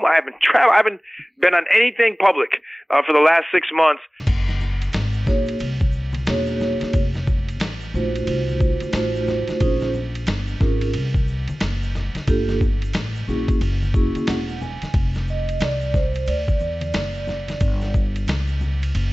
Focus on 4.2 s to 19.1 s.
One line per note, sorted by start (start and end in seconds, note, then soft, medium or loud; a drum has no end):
4.27 4.91 F#1 medium
4.27 kick loud
4.27 crash medium
4.27 ride medium
4.27 shaker medium
4.47 snare soft
4.47 high conga soft
4.47 shaker soft
4.61 low conga medium
4.61 shaker soft
4.81 ride medium
4.81 shaker medium
4.92 5.26 G#1 medium
4.92 snare loud
4.92 hi-hat pedal soft
4.92 ride medium
4.92 shaker medium
5.13 shaker soft
5.26 5.59 A#1 medium
5.26 5.53 A#3 medium
5.26 5.53 D#4 medium
5.26 5.53 F#4 medium
5.26 5.53 G#4 medium
5.26 5.53 C#5 medium
5.26 kick medium
5.26 snare soft
5.26 high conga soft
5.26 low conga medium
5.26 shaker soft
5.46 ride medium
5.46 shaker soft
5.59 6.24 C2 medium
5.59 ride medium
5.59 shaker medium
5.80 kick medium
5.80 high conga medium
5.80 shaker soft
5.92 shaker soft
6.13 ride medium
6.13 high conga medium
6.13 shaker medium
6.26 6.79 E1 medium
6.26 6.94 A#3 medium
6.26 6.94 D#4 medium
6.26 6.95 F#4 medium
6.26 6.95 G#4 medium
6.26 6.95 C#5 medium
6.26 snare loud
6.26 hi-hat pedal soft
6.26 ride medium
6.26 shaker medium
6.46 shaker soft
6.60 snare soft
6.60 low conga medium
6.60 shaker soft
6.80 muted upright bass stroke soft
6.80 snare soft
6.80 ride medium
6.80 high conga medium
6.80 shaker soft
6.93 7.60 F1 loud
6.93 kick loud
6.93 ride medium
6.93 shaker medium
7.14 snare soft
7.14 high conga soft
7.14 shaker soft
7.27 kick medium
7.27 low conga medium
7.27 shaker soft
7.49 ride medium
7.49 shaker medium
7.60 7.92 A1 loud
7.60 snare loud
7.60 hi-hat pedal medium
7.60 ride medium
7.60 shaker medium
7.81 shaker medium
7.94 8.26 A#1 loud
7.94 8.89 A3 medium
7.94 8.89 D#4 medium
7.94 8.89 F4 medium
7.94 8.90 F#4 medium
7.94 8.90 C5 medium
7.94 high conga soft
7.94 low conga medium
7.94 shaker soft
8.15 ride medium
8.15 shaker soft
8.27 8.79 C2 medium
8.27 ride medium
8.27 shaker medium
8.49 high conga soft
8.49 shaker soft
8.60 kick medium
8.60 shaker soft
8.80 muted upright bass stroke medium
8.80 ride medium
8.80 high conga medium
8.80 shaker medium
8.93 9.45 A1 medium
8.93 9.61 A3 medium
8.93 9.61 D#4 medium
8.93 9.60 F4 medium
8.93 9.62 F#4 medium
8.93 9.61 C5 medium
8.93 snare loud
8.93 hi-hat pedal soft
8.93 ride medium
8.93 shaker medium
9.15 shaker soft
9.28 snare soft
9.28 low conga medium
9.28 shaker soft
9.48 muted upright bass stroke soft
9.48 snare soft
9.48 ride medium
9.48 high conga medium
9.48 shaker soft
9.60 10.24 A#1 loud
9.60 9.87 C#4 medium
9.60 9.87 D#4 medium
9.60 9.87 F4 medium
9.60 9.87 G#4 medium
9.60 9.87 C5 medium
9.60 kick medium
9.60 ride medium
9.60 shaker medium
9.80 snare soft
9.80 high conga soft
9.80 shaker soft
9.94 low conga medium
9.94 shaker soft
10.15 ride medium
10.15 shaker soft
10.26 10.59 G1 medium
10.26 snare loud
10.26 hi-hat pedal medium
10.26 ride medium
10.26 shaker medium
10.47 shaker soft
10.60 10.92 G#1 medium
10.60 10.86 C#4 medium
10.60 10.87 D#4 medium
10.60 10.87 F4 medium
10.60 10.87 G#4 medium
10.60 10.87 A#4 medium
10.60 kick medium
10.60 snare soft
10.60 high conga soft
10.60 low conga medium
10.60 shaker soft
10.81 ride medium
10.81 shaker soft
10.94 11.46 C2 loud
10.94 ride medium
10.94 shaker medium
11.14 kick medium
11.14 high conga medium
11.14 shaker soft
11.28 shaker soft
11.48 muted upright bass stroke soft
11.48 ride medium
11.48 high conga medium
11.48 shaker medium
11.60 12.13 F#1 medium
11.60 snare loud
11.60 hi-hat pedal medium
11.60 ride medium
11.60 shaker medium
11.83 shaker medium
11.95 snare soft
11.95 low conga medium
11.95 shaker soft
12.15 muted upright bass stroke soft
12.15 snare soft
12.15 ride medium
12.15 high conga medium
12.15 shaker soft
12.27 12.91 G1 loud
12.27 12.53 A#3 medium
12.27 12.54 D4 medium
12.27 12.54 F4 medium
12.27 12.54 G4 medium
12.27 12.54 A4 medium
12.27 kick loud
12.27 ride medium
12.27 shaker medium
12.49 snare soft
12.49 high conga soft
12.49 shaker soft
12.61 kick medium
12.61 low conga medium
12.61 shaker soft
12.82 ride medium
12.82 shaker medium
12.93 13.26 A1 medium
12.93 snare loud
12.93 hi-hat pedal medium
12.93 ride medium
12.93 shaker medium
13.16 shaker soft
13.28 13.59 A#1 medium
13.28 13.53 A#3 medium
13.28 13.53 C#4 medium
13.28 13.54 E4 medium
13.28 13.54 F#4 medium
13.28 13.54 G#4 medium
13.28 high conga soft
13.28 low conga medium
13.28 shaker soft
13.48 kick medium
13.48 ride medium
13.48 shaker soft
13.61 14.12 F#1 loud
13.61 ride medium
13.61 shaker medium
13.83 high conga soft
13.83 shaker soft
13.94 14.36 A#3 medium
13.94 14.36 C#4 medium
13.94 14.36 E4 medium
13.94 14.37 F#4 medium
13.94 14.37 G#4 medium
13.94 kick medium
13.94 shaker soft
14.15 muted upright bass stroke soft
14.15 ride medium
14.15 high conga medium
14.15 shaker medium
14.27 14.79 E1 medium
14.27 14.59 F#5 medium
14.27 snare loud
14.27 hi-hat pedal medium
14.27 ride medium
14.27 shaker medium
14.49 shaker soft
14.61 14.92 G#5 medium
14.61 low conga medium
14.61 shaker soft
14.82 muted upright bass stroke soft
14.82 snare soft
14.82 ride medium
14.82 high conga medium
14.82 shaker soft
14.94 15.57 F1 loud
14.94 kick loud
14.94 ride medium
14.94 shaker medium
15.14 snare soft
15.14 shaker soft
15.28 15.60 D#5 medium
15.28 shaker soft
15.48 ride medium
15.48 shaker soft
15.60 16.24 C2 medium
15.60 15.96 D5 loud
15.60 snare loud
15.60 hi-hat pedal medium
15.60 ride medium
15.60 shaker medium
15.81 shaker soft
15.94 16.29 C5 medium
15.94 kick medium
15.94 snare soft
15.94 high conga soft
15.94 low conga medium
15.94 shaker soft
16.14 ride medium
16.14 shaker soft
16.27 16.59 D2 medium
16.27 17.90 D5 medium
16.27 ride medium
16.27 shaker medium
16.48 kick medium
16.48 high conga soft
16.48 shaker soft
16.60 16.92 E2 medium
16.60 shaker soft
16.81 ride medium
16.81 high conga medium
16.81 shaker medium
16.94 17.57 F#1 medium
16.94 snare loud
16.94 hi-hat pedal medium
16.94 ride medium
16.94 shaker medium
17.15 shaker soft
17.27 snare soft
17.27 low conga medium
17.27 shaker soft
17.48 snare soft
17.48 ride medium
17.48 high conga medium
17.48 shaker soft
17.60 18.24 G1 loud
17.60 kick loud
17.60 ride medium
17.60 shaker medium
17.81 snare soft
17.81 shaker soft
17.94 kick medium
17.94 shaker soft
18.15 ride medium
18.15 shaker medium
18.27 18.91 C#2 medium
18.27 snare loud
18.27 hi-hat pedal medium
18.27 ride medium
18.27 shaker medium
18.48 shaker soft
18.61 high conga soft
18.61 low conga medium
18.61 shaker soft
18.82 ride medium
18.82 shaker soft
18.95 19.12 F#1 loud
18.95 ride medium
18.95 shaker medium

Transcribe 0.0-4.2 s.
I haven't traveled. I haven't been on anything public uh, for the last six months